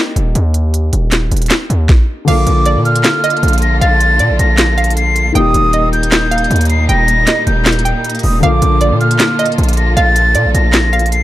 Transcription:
Already playing: A#3 D4 D#4 G4
0.16 D#1, closed hi-hat
0.35 D#2, closed hi-hat
0.54 closed hi-hat
0.74 closed hi-hat
0.93 D#1, closed hi-hat
1.12 snare, clap, closed hi-hat
1.31 D#1, closed hi-hat
1.37 closed hi-hat
1.42 closed hi-hat
1.46 clap, closed hi-hat
1.50 snare, closed hi-hat
1.70 D#2, closed hi-hat
1.89 kick, snare
2.25 A#1 D3 A#3 F4 A4 F5 D6, closed hi-hat, crash
2.30 A4
2.47 A#1, closed hi-hat
2.66 D5, closed hi-hat
2.76 A#2
2.85 F6, closed hi-hat
2.96 closed hi-hat
3.04 snare, clap, closed hi-hat
3.24 D#5, closed hi-hat
3.30 closed hi-hat
3.37 closed hi-hat
3.43 A#1, closed hi-hat
3.48 closed hi-hat
3.53 closed hi-hat
3.58 closed hi-hat
3.62 A#6, closed hi-hat
3.81 A#1 F5 A6, closed hi-hat
4.00 closed hi-hat
4.19 A#2 D5, closed hi-hat
4.30 A#1
4.39 A#1 A#6, closed hi-hat
4.58 snare, clap, closed hi-hat
4.78 F5, closed hi-hat
4.84 closed hi-hat
4.90 closed hi-hat
4.97 C7, closed hi-hat
5.16 closed hi-hat
5.32 D#1 A#2 D#3 G3 A#3 D#4 G5 D#6, closed hi-hat
5.38 G4
5.54 D#1, closed hi-hat
5.73 D#5, closed hi-hat
5.93 G6, closed hi-hat
6.03 closed hi-hat
6.12 snare, clap, closed hi-hat
6.31 F5, closed hi-hat
6.38 closed hi-hat
6.44 closed hi-hat
6.51 D#2, closed hi-hat
6.56 closed hi-hat
6.61 closed hi-hat
6.65 closed hi-hat
6.70 C7, closed hi-hat
6.89 D#1 G5 A#6, closed hi-hat
7.08 closed hi-hat
7.27 D#5, snare, clap, closed hi-hat
7.47 D#1 G6, closed hi-hat
7.65 snare, clap, closed hi-hat
7.72 closed hi-hat
7.79 closed hi-hat
7.85 G5, closed hi-hat
8.04 closed hi-hat
8.10 closed hi-hat
8.15 closed hi-hat
8.19 closed hi-hat
8.23 D#1 D#6, open hi-hat
8.40 A#1 D3 A#3 F4 A4 F5 D6, closed hi-hat
8.46 A4
8.62 A#1, closed hi-hat
8.81 D5, closed hi-hat
8.92 A#2
9.01 F6, closed hi-hat
9.11 closed hi-hat
9.19 snare, clap, closed hi-hat
9.39 D#5, closed hi-hat
9.46 closed hi-hat
9.52 closed hi-hat
9.58 A#1, closed hi-hat
9.63 closed hi-hat
9.69 closed hi-hat
9.73 closed hi-hat
9.77 A#6, closed hi-hat
9.97 A#1 F5 A6, closed hi-hat
10.16 closed hi-hat
10.35 A#2 D5, closed hi-hat
10.45 A#1
10.54 A#1 A#6, closed hi-hat
10.73 snare, clap, closed hi-hat
10.93 F5, closed hi-hat
10.99 closed hi-hat
11.06 closed hi-hat
11.12 C7, closed hi-hat

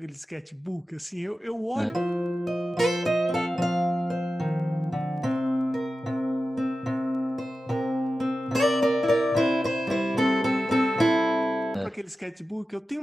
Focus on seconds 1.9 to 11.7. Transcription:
1.95 F3 C5
2.47 D#5
2.77 F3 A4 C5
3.05 C5 D#5
3.29 C4
3.34 A4 F5
3.58 F3
3.62 F5
4.10 C5
4.40 D#3
4.92 D3
5.23 C3 C4
5.74 A#4
6.06 C3
6.57 C4
6.86 C3
7.38 C5
7.69 C3 A#4
8.20 C4
8.51 C3 A#4
8.55 D5
8.82 A#4 D5
9.03 E4
9.08 A#4 D5
9.35 C3 E4 C5
9.64 E4 C5
9.87 G3 E4
9.91 C5
10.17 C3 C4 A4
10.44 C4 A4
10.69 G3 C4 A4
10.98 C3 E4

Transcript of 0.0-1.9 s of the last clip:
aquele sketchbook. Assim, eu, eu olho